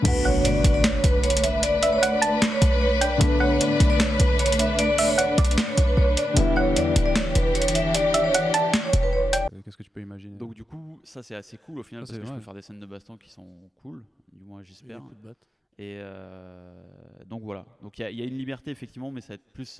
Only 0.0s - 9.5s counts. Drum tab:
CC |x-----------------------|------------------------|------------------------|------------------------|
HH |x-----x--x--x--x--xxxx--|x--x--x--x--x--x-----x--|x-----x--x--x--x--xxxx--|x--o--x--xxxx--x-----x--|
CP |------------x-----------|------------x-----------|------------x-----------|------------x-----------|
SD |------------o-----------|------------o-----------|------------o-----------|------------o-----------|

CC |------------------------|------------------------|
HH |x-----x--x--x--x--xxxx--|x--x--x--x--x--x-----x--|
CP |------------x-----------|------------x-----------|
SD |------------o-----------|------------o-----------|